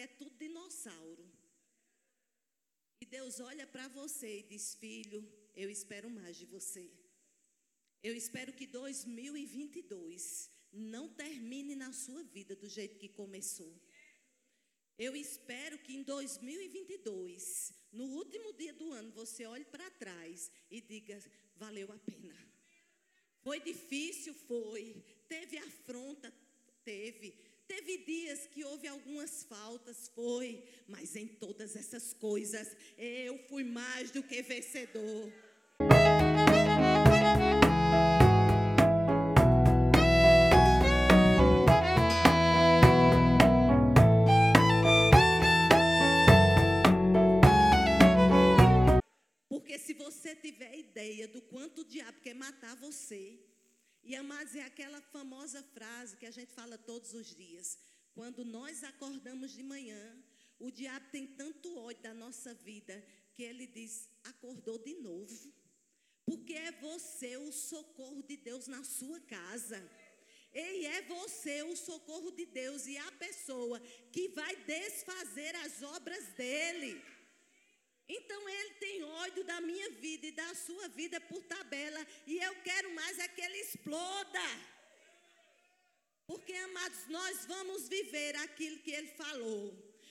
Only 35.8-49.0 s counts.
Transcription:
Already playing: D#3 G#3 D#4 G#4
35.89 D#2 D#3 D#4 E5, cajon bass
36.06 G#4
36.19 D#4 F#4, cajon bass, cajon slap
36.36 G#4
36.47 G#3 D#4 E5, cajon slap
36.67 G#4
36.77 C4 D#4, cajon slap
36.81 F#4
36.95 G#4
37.05 C#2 C#3 E4 G#4, cajon bass
37.10 E5
37.20 G#4, cajon slap
37.35 E4, cajon bass
37.39 F#4
37.49 G#4, cajon slap
37.62 E3, cajon slap
37.67 G#4
37.91 E4, cajon slap
38.06 cajon slap
38.20 G#1 G#2 F#4, cajon bass
38.49 E4, cajon bass, cajon slap
38.78 E3 E4, cajon slap
39.07 C#4 G#4, cajon slap
39.36 B1 B2 E4 F#4, cajon bass
39.51 cajon slap
39.66 E4, cajon bass
39.94 E3 E5, cajon slap
40.23 E4 F#4, cajon slap
40.38 cajon slap
40.51 B1 B2 E4 F#4 G#5, cajon bass, cajon slap
40.65 F#4
40.81 D#4 C#5, cajon bass, cajon slap
41.09 F#3 D#4, cajon slap
41.24 B1
41.37 C#2 C#4 F#4 B4, cajon slap
41.52 D#2
41.66 E2 E4 G#4, cajon bass
41.82 F#4, cajon slap
41.96 A3 E4, cajon bass
42.10 B3, cajon slap
42.25 E3, cajon slap
42.53 B3 E4, cajon slap
42.69 cajon slap
42.82 B1 B2 F#4, cajon bass
43.12 B3, cajon bass, cajon slap
43.39 F#2 E4, cajon slap
43.68 G#2 C#4, cajon slap
43.96 A1 A2 E4 A4, cajon bass
44.12 cajon slap
44.26 E4 G5
44.41 cajon slap
44.55 E3 B5, cajon slap
44.70 A5
44.84 E4 A4 D6, cajon slap
44.98 cajon slap
45.12 E2 E3 F#4 A5, cajon bass
45.42 E4 A5, cajon bass, cajon slap
45.70 E3 E4 A5, cajon slap
45.99 C#4 A4, cajon slap
46.27 F#1 F#2 E4 A4, cajon bass
46.43 cajon slap
46.56 E4, cajon bass
46.71 cajon slap
46.85 F#3, cajon slap
47.14 E4 A4, cajon slap
47.29 cajon slap
47.42 C#2 C#3 F#4 G#5, cajon bass
47.72 E4 F#5, cajon bass, cajon slap
47.86 E5
47.99 F#3 E4 C#5, cajon slap
48.16 B4
48.29 C#4 A4 B4, cajon slap
48.57 B1 B2 F#4, cajon bass
48.87 D#4, cajon bass

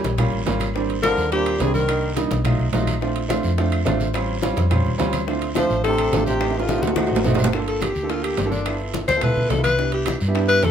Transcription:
Already playing: C#4 G4
0.04 A#1, high bongo, high conga, high timbale, short guiro
0.18 G3 A#3 C#4 F4, high bongo, high conga, low conga, high timbale, long guiro, claves
0.32 A1, high bongo, high conga
0.46 G#1 G3 A#3 C#4 F4, high bongo, low bongo, high conga, high timbale, low timbale, short guiro
0.60 high conga, high timbale, short guiro, claves
0.74 G3 A#3 C4 D4, high bongo, high conga, long guiro
0.89 high bongo, high conga, high timbale
1.02 D3 G3 A#3 C4 F4 A#4, high bongo, high conga, high timbale, low timbale, short guiro, claves
1.17 D#2, high bongo, high conga, short guiro
1.31 A#2 G3 A#3 C4 D4 G4, high bongo, high conga, high timbale, long guiro
1.46 high bongo, high conga, high timbale, claves
1.59 C2 G3 A#3 C4 D4 G#4, high bongo, low bongo, high conga, high timbale, low timbale, short guiro
1.63 C3
1.74 D#3 A#4, high conga, short guiro
1.88 G3 A#3 D4 D#4, high bongo, high timbale, long guiro, claves
2.03 high bongo, high conga
2.15 G3 A#3 D4 D#4, high bongo, high conga, high timbale, low timbale, short guiro
2.31 B1, high bongo, high conga, high timbale, short guiro
2.44 F#3 A3 D#4 F4, high bongo, high conga, low conga, high timbale, long guiro, claves
2.59 B1, high bongo, high conga
2.73 A#1 F#3 A3 D#4 F4, high bongo, low bongo, high conga, high timbale, low timbale, short guiro
2.87 high conga, high timbale, short guiro, claves
3.01 A3 C4 D4 F4, high bongo, high conga, long guiro
3.16 high bongo, high conga, high timbale
3.29 A3 C4 D4 F4, high bongo, high conga, high timbale, low timbale, short guiro, claves
3.43 F2, high bongo, high conga, short guiro
3.58 A3 C4 D4 F4, high bongo, high conga, high timbale, long guiro
3.72 high bongo, high conga, high timbale, claves
3.85 A1 A3 C4 D4 F4, high bongo, low bongo, high conga, high timbale, low timbale, short guiro
4.00 high conga, short guiro
4.14 G3 C4 C#4 F4, high bongo, high conga, high timbale, long guiro, claves
4.29 high bongo, high conga
4.41 G3 C4 C#4 F4, high bongo, high conga, high timbale, low timbale, short guiro
4.56 F2, high bongo, high conga, high timbale, short guiro
4.70 G3 C4 C#4 F4, high bongo, high conga, low conga, high timbale, long guiro, claves
4.86 D#2, high bongo, high conga, low conga
4.98 D2 G3 C4 C#4 F4, high bongo, low bongo, high conga, high timbale, low timbale, short guiro
5.13 high conga, high timbale, short guiro, claves
5.27 A3 C4 D4 F4, high bongo, high conga, long guiro
5.42 high bongo, high conga, high timbale
5.55 F3 A3 C4 D4 F4 C5, high bongo, high conga, high timbale, low timbale, short guiro, claves
5.70 A1, high bongo, high conga, short guiro
5.84 C3 A3 C4 D4 G4 A4, high bongo, high conga, high timbale, long guiro
5.98 high bongo, high conga, high timbale, claves
6.12 A1 A3 C4 D4 F4, high bongo, low bongo, high conga, high timbale, low timbale, short guiro
6.26 C3 G4, high conga, short guiro
6.41 A3 C4 D#4 G4, high bongo, high conga, high timbale, long guiro, claves
6.50 high timbale
6.55 high bongo, high conga
6.59 A2 F4, high timbale
6.68 A3 C4 D#4 G4, high bongo, high conga, short guiro
6.78 high timbale
6.82 D2 A2 F#4, high bongo, high conga, short guiro
6.87 low timbale
6.96 A3 C4 D#4 F#4, high bongo, high conga, low timbale, long guiro, claves
7.07 low timbale
7.11 A1
7.16 low bongo, low timbale
7.24 G1 A3 C4 D#4 F#4, low bongo, low conga, short guiro
7.35 low bongo, low timbale, short guiro
7.40 low conga, claves
7.44 low bongo, low timbale
7.53 A#3 D4 F4 A4, high bongo, long guiro
7.67 A4, high bongo, high conga, high timbale
7.81 G4, high bongo, high conga, high timbale, low timbale, short guiro, claves
7.95 D2, high bongo, high conga, short guiro
8.02 A#3 D4 F4 A4
8.09 A#3 D4 F4 A4, high bongo, high conga, high timbale, long guiro
8.23 G4, high bongo, high conga, high timbale, claves
8.37 G1, high bongo, low bongo, high conga, high timbale, low timbale, short guiro
8.45 A#3 D4 F4 A4
8.51 D4, high conga, short guiro
8.66 B3 E4 F4 A4, high bongo, high conga, high timbale, long guiro, claves
8.80 high bongo, high conga
8.94 high bongo, high conga, high timbale, low timbale, short guiro
9.08 D2 C5, high bongo, high conga, high timbale, short guiro
9.15 B3 E4 F4 A4
9.21 B3 E4 F4 A4 B4, high bongo, high conga, low conga, high timbale, long guiro, claves
9.36 D2, high bongo, high conga, low conga
9.49 C2 A4, high bongo, low bongo, high conga, high timbale, low timbale, short guiro
9.57 B3 E4 F4 B4
9.63 B4, high conga, high timbale, short guiro, claves
9.78 B3 D4 E4 G4, high bongo, high conga, long guiro
9.92 G4, high bongo, high conga, high timbale
10.06 high bongo, high conga, high timbale, low timbale, short guiro, claves
10.21 G2, high bongo, high conga, short guiro
10.27 B3 D4 E4 G4
10.34 B3 D4 E4 G4, high bongo, high conga, high timbale, long guiro
10.48 B4, high bongo, high conga, high timbale, claves
10.63 F2 A4, high bongo, low bongo, high conga, high timbale, low timbale, short guiro

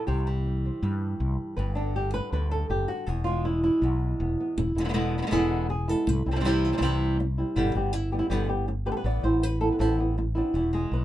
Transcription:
0.07 C2 C3 G4
0.27 E3
0.46 G3
0.65 C4
0.83 G2
1.20 C2
1.57 G1 G2 B4
1.75 D3 D4
1.96 G4
2.14 B4
2.32 D2 D3 B4
2.51 A4
2.70 F#1 G4
2.88 F#4
3.06 E1 E2 G#4
3.24 G#3 F4
3.45 E4
3.64 E4
3.82 B1 E2
4.20 E1 B3
4.40 B3
4.58 E1 E4, muted nylon-string guitar stroke
4.75 E1 G#3 B3 E4 F4
4.80 D3 B3 E4
4.84 D3 G#3 B3 E4
4.89 D3 G#3 B3 E4
4.94 B2 D3 G#3 B3 E4
5.18 D3 G#3 B3 E4
5.22 D3 G#3 B3 E4
5.27 D3 G#3 B3 E4
5.31 E1 B2 D3 G#3 B3 E4 G#4
5.69 G#4, muted nylon-string guitar stroke
5.88 G#3 B3 E4 A4
6.07 C2 B4, muted nylon-string guitar stroke
6.26 C2 G3 C4 E4
6.31 E3 G3 C4 E4 A4
6.36 E3 G3 C4 E4
6.40 E3 G3 C4 E4
6.44 C3 E3 G3 C4 E4 G4
6.65 F4
6.72 E3 G3 C4 E4
6.78 C2 E3 G3 C4 E4
6.82 C3 E3 G3 C4 E4
7.20 muted nylon-string guitar stroke
7.38 G3 C4 E4
7.56 G1 B2 D3 G3 B3 E4 G4
7.75 G1 G3 B3 F#4 G4
7.93 E4, muted nylon-string guitar stroke
8.12 G3 B3 G4
8.19 E4
8.30 G1 B2 D3 G3 B3 G4
8.49 G3 B3 G4
8.68 muted nylon-string guitar stroke
8.86 G3 B3 G4 B4
8.92 A4
8.97 B4
9.04 A1 E3 B3 D5
9.23 A1 B3 C4 E4 C5
9.43 B4, muted nylon-string guitar stroke
9.61 B3 C4 E4 A4
9.72 B4
9.79 A1 E3 B3 C4 E4 A4
9.99 B3 C4 E4
10.18 muted nylon-string guitar stroke
10.35 B3 C4 D4 E4
10.54 E1 E2 E4
10.73 G#3 G#4
10.92 B1 B4

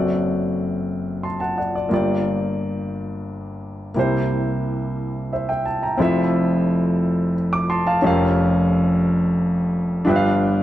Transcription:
Already playing: F#1 F#2 C4 F#4 A4 D5
1.23 A5 C6
1.40 F#5 A5
1.58 D5 F#5
1.75 D5
1.89 G1 G2 A#3 F4 G4
1.94 D5
3.94 C2 C3 A#3 E4 G4
3.99 C5
5.33 C5 E5
5.49 E5 G5
5.66 A5
5.83 G5 A#5
5.97 F1 F2 C4 E4 F4 A4
6.02 E5
7.53 D6
7.70 A5 C6
7.87 F5 A5
8.02 F1 F2 C#4 F4 G4 A#4
8.07 F5
10.05 G1 G2 D4 F4 G4 B4
10.10 E5
10.16 F5

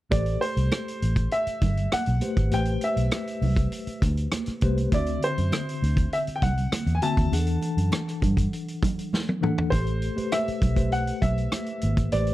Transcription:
0.10 A1 A3 G4 A4 C5 D5, kick, closed hi-hat, muted conga
0.26 closed hi-hat
0.41 C5, closed hi-hat
0.57 C2, closed hi-hat
0.71 cross-stick, closed hi-hat, high conga
0.88 closed hi-hat
1.02 A1, closed hi-hat
1.16 kick, closed hi-hat
1.31 E5, closed hi-hat
1.47 muted fingered electric bass stroke, closed hi-hat
1.62 G1, kick, closed hi-hat, muted conga, low conga
1.77 closed hi-hat
1.92 F#5, muted fingered electric bass stroke, cross-stick, closed hi-hat, high conga
2.06 B1, closed hi-hat
2.21 A3 G4 B4 C5, closed hi-hat, high conga
2.37 G#1, kick, closed hi-hat
2.51 A1 A3 G4 B4 C5 G5, closed hi-hat, muted conga
2.65 closed hi-hat
2.81 E5, closed hi-hat, muted conga
2.97 B1, closed hi-hat
3.11 cross-stick, closed hi-hat, high conga
3.27 closed hi-hat
3.42 C2, open hi-hat, low conga
3.56 kick, closed hi-hat
3.72 closed hi-hat
3.87 muted fingered electric bass stroke, closed hi-hat
4.02 D2, kick, closed hi-hat, muted conga
4.17 closed hi-hat
4.32 cross-stick, closed hi-hat, high conga
4.46 muted fingered electric bass stroke, cross-stick, closed hi-hat
4.61 C2 A3 G4 B4 C5, kick, closed hi-hat, high conga
4.77 closed hi-hat
4.92 D2 D3 C4 F#4 D5 E5, kick, closed hi-hat, muted conga
5.06 closed hi-hat
5.22 C5, closed hi-hat, muted conga
5.38 F#2, closed hi-hat
5.52 cross-stick, closed hi-hat, high conga
5.69 closed hi-hat
5.82 D2, closed hi-hat
5.97 kick, closed hi-hat
6.13 E5, closed hi-hat
6.27 muted fingered electric bass stroke, closed hi-hat
6.36 G5
6.42 C2 F#5, kick, closed hi-hat, muted conga, low conga
6.57 closed hi-hat
6.72 cross-stick, closed hi-hat, high conga
6.87 E2, closed hi-hat
6.95 G#5
7.02 D3 C4 F#4 E5 A5, closed hi-hat, high conga
7.17 D#2, kick, closed hi-hat
7.32 E2 E3 D4 G#4 F#5, closed hi-hat, muted conga
7.39 A4
7.47 closed hi-hat
7.62 closed hi-hat, muted conga
7.77 F#2, closed hi-hat
7.92 cross-stick, closed hi-hat, high conga
8.08 cross-stick, closed hi-hat
8.22 G2, kick, closed hi-hat, low conga
8.37 kick, closed hi-hat
8.53 closed hi-hat
8.68 closed hi-hat
8.83 kick, closed hi-hat, muted conga, low conga
8.99 closed hi-hat
9.13 snare, high conga
9.29 high tom
9.41 E3 D4 A4 F#5, mid tom, high conga
9.58 floor tom
9.70 A1 A3 G4 A4 C5, kick, closed hi-hat, muted conga
9.87 closed hi-hat
10.02 closed hi-hat
10.16 A3 G4 B4 C5, muted fingered electric bass stroke, closed hi-hat
10.32 E5, cross-stick, closed hi-hat, high conga
10.48 muted fingered electric bass stroke, closed hi-hat
10.62 B1, kick, closed hi-hat, low conga
10.75 A3 G4 B4 C5, kick, closed hi-hat
10.92 F#5, closed hi-hat
11.07 closed hi-hat
11.22 B1 E5, kick, closed hi-hat, muted conga, low conga
11.38 closed hi-hat
11.52 cross-stick, closed hi-hat, high conga
11.66 closed hi-hat
11.81 G#1, closed hi-hat, high conga
11.97 kick, closed hi-hat
12.12 A1 A3 G4 B4 C5 D5, closed hi-hat, muted conga
12.27 closed hi-hat

